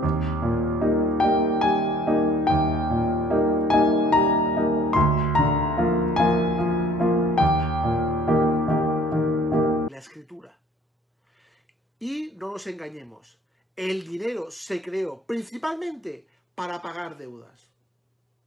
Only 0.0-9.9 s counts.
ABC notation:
X:1
M:12/8
L:1/8
Q:3/8=49
K:Eb
V:1 name="Grand piano"
z3 g a2 g3 a b2 | c' b2 a3 g4- g z |]
V:2 name="Grand piano" clef=bass
E,, B,, [G,B,E] [G,B,E] G, [G,B,E] E,, B,, [G,B,E] [G,B,E] G, [G,B,E] | D,, D, [F,B,F] [F,B,F] F, [F,B,F] E,, B,, [E,B,G] [E,B,G] E, [E,B,G] |]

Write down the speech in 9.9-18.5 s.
la escritura. Y no nos engañemos, el dinero se creó principalmente para pagar deudas.